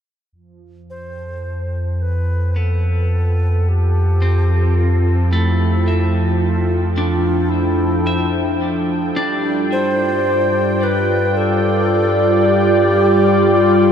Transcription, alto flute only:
0.90 2.03 C5 medium
2.02 2.59 B4 medium
2.57 3.70 A4 medium
3.69 4.77 G4 medium
4.78 5.32 F4 medium
5.30 6.15 E4 medium
6.40 6.92 F4 medium
6.95 7.51 F4 medium
7.49 8.60 E4 medium
9.72 10.85 C5 loud
10.83 11.38 B4 medium
11.37 12.47 A4 medium
12.45 13.54 G4 medium
13.54 13.91 F4 medium

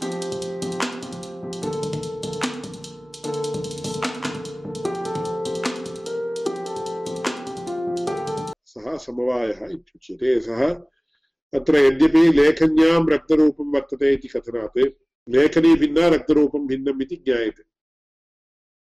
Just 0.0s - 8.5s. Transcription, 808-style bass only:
0.00 0.28 F1 loud
0.32 0.61 F1 loud
0.62 1.01 F1 loud
1.02 1.12 F1 loud
1.13 1.42 F1 loud
1.43 1.62 F1 loud
1.63 1.82 A#1 loud
1.83 2.22 A#1 loud
2.23 2.62 A#1 loud
2.64 3.36 A#1 loud
3.34 3.53 F2 loud
3.54 3.76 A#1 loud
3.74 3.84 F2 loud
3.84 4.23 A#1 loud
4.25 4.34 A#1 loud
4.35 4.64 A#1 loud
4.65 4.84 A#1 loud
4.85 5.04 F1 loud
5.05 5.44 F1 loud
5.46 5.77 F1 loud
5.76 5.85 C2 loud
5.86 6.73 F1 loud
6.76 7.05 F1 loud
7.06 7.45 F1 loud
7.47 7.56 F1 loud
7.57 7.86 F1 loud
7.87 8.06 F1 loud
8.07 8.27 A#1 loud
8.27 8.37 A#1 loud
8.37 8.53 A#1 loud

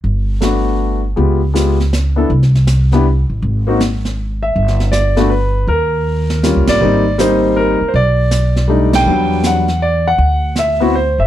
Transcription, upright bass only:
0.04 1.13 G1 medium
1.17 2.26 C#2 medium
2.30 3.26 C2 medium
3.30 3.42 A1 medium
3.42 4.51 G#1 medium
4.56 5.64 G1 medium
5.67 6.51 D#2 medium
6.56 6.67 C#2 medium
6.68 6.80 A1 soft
6.81 7.77 G#1 medium
7.81 muted upright bass stroke soft
7.94 9.02 B1 medium
9.05 10.14 E2 medium
10.18 11.14 D2 medium
11.18 11.27 F#1 medium

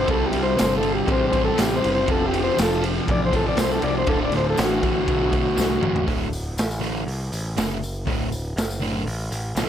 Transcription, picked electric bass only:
0.08 0.29 C2 loud
0.34 0.54 C2 medium
0.60 1.00 G1 medium
1.08 1.48 A1 loud
1.59 1.79 A1 loud
1.85 2.04 F#1 medium
2.08 2.49 F1 loud
2.58 2.99 F1 medium
3.09 3.49 A1 loud
3.57 3.78 C2 loud
3.83 4.03 C2 medium
4.08 4.28 D1 loud
4.33 4.53 D1 medium
4.58 4.98 A1 medium
5.08 5.48 B1 medium
5.57 5.77 C2 medium
5.82 6.02 A1 medium
6.08 6.55 D1 medium
6.57 7.04 A1 medium
7.07 7.30 C2 medium
7.32 7.55 A1 medium
7.57 8.04 F#1 medium
8.07 8.54 D1 medium
8.56 9.03 F#1 medium
9.06 9.30 A1 medium
9.31 9.54 A1 medium
9.55 9.68 B1 medium

